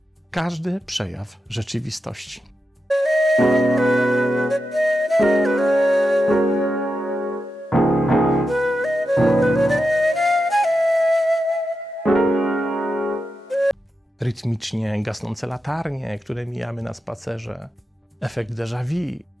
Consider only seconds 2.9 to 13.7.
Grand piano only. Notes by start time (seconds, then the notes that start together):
3.38 B2 G#3 C#4 F#4 B4
5.19 G#3 C#4 F#4 A#4
6.28 G#3 C#4 F#4 A#4
7.72 C#2 F3 A#3 D#4 G#4
8.08 C#2 F3 A#3 D#4 G#4
9.17 C#2 A#2 F3 D#4 A#4
9.27 B4
12.05 G#3 C#4 F#4 A4
12.15 A#4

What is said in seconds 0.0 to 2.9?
Każdy przejaw rzeczywistości.